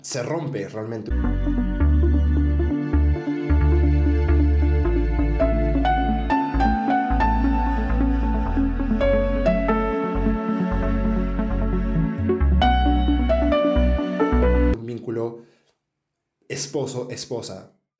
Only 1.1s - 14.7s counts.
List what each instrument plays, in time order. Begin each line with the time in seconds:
Already playing: fm bass B1, ambient pad F#3 B3 D4
1.24 fm bass F#1, synth arpeggio sound B3
1.46 synth arpeggio sound D4
1.58 synth arpeggio sound B3
1.80 fm bass D2, ambient pad D3 F4 A4, synth arpeggio sound D4
2.03 synth arpeggio sound F4
2.14 synth arpeggio sound D4
2.37 synth arpeggio sound D4
2.59 synth arpeggio sound F4
2.71 synth arpeggio sound D4
2.93 fm bass D2, synth arpeggio sound D4
3.16 synth arpeggio sound F4
3.27 synth arpeggio sound D4
3.49 fm bass D2, synth arpeggio sound D4
3.61 fm bass D2
3.72 synth arpeggio sound F4
3.83 synth arpeggio sound D4
4.06 synth arpeggio sound D4
4.28 fm bass D2, synth arpeggio sound F4
4.40 synth arpeggio sound D4
4.62 synth arpeggio sound D4
4.85 fm bass A1, synth arpeggio sound F4
4.96 synth arpeggio sound D4
5.19 fm bass A1, synth arpeggio sound D4
5.40 fm bass A1, ambient pad A3 B3 C#4, synth arpeggio sound C#4, felt piano E5
5.52 synth arpeggio sound A3
5.75 synth arpeggio sound C#4
5.85 felt piano F#5
5.98 synth arpeggio sound C#4
6.09 synth arpeggio sound A3
6.30 synth arpeggio sound C#4, felt piano A5
6.54 fm bass A1, synth arpeggio sound C#4
6.60 felt piano G5
6.65 synth arpeggio sound A3
6.88 synth arpeggio sound C#4, felt piano F#5
7.10 fm bass A1, synth arpeggio sound C#4
7.20 fm bass A1, synth arpeggio sound A3, felt piano A5
7.44 synth arpeggio sound C#4
7.67 synth arpeggio sound C#4
7.78 synth arpeggio sound A3
7.89 fm bass A1
8.01 synth arpeggio sound C#4
8.23 synth arpeggio sound C#4
8.34 synth arpeggio sound A3
8.46 fm bass E1
8.57 synth arpeggio sound C#4
8.80 synth arpeggio sound C#4
8.91 synth arpeggio sound A3
9.01 fm bass F#1, ambient pad F#3, felt piano C#5
9.13 synth arpeggio sound A3
9.36 synth arpeggio sound A3
9.46 synth arpeggio sound F#3, felt piano E5
9.68 synth arpeggio sound A3, felt piano A4
9.92 synth arpeggio sound A3
10.04 synth arpeggio sound F#3
10.15 fm bass F#1
10.26 synth arpeggio sound A3
10.49 synth arpeggio sound A3
10.60 synth arpeggio sound F#3
10.71 fm bass F#1
10.82 fm bass F#1, synth arpeggio sound A3
11.05 synth arpeggio sound A3
11.16 synth arpeggio sound F#3
11.39 synth arpeggio sound A3
11.50 fm bass F#1
11.61 synth arpeggio sound A3
11.73 synth arpeggio sound F#3
11.95 synth arpeggio sound E3
12.18 synth arpeggio sound F#2
12.29 synth arpeggio sound F#4
12.40 fm bass C#2
12.52 synth arpeggio sound F#3
12.62 fm bass B1, ambient pad F#3 B3 D4, synth arpeggio sound B3, felt piano F#5
12.86 synth arpeggio sound D4
13.08 synth arpeggio sound D4
13.19 synth arpeggio sound B3
13.29 felt piano E5
13.42 synth arpeggio sound D4
13.52 felt piano D5
13.64 synth arpeggio sound D4
13.76 fm bass B1, synth arpeggio sound B3
13.98 synth arpeggio sound D4
14.20 synth arpeggio sound D4, felt piano A4
14.32 fm bass B1, synth arpeggio sound B3
14.42 fm bass B1, ambient pad A3, felt piano B4
14.55 synth arpeggio sound D4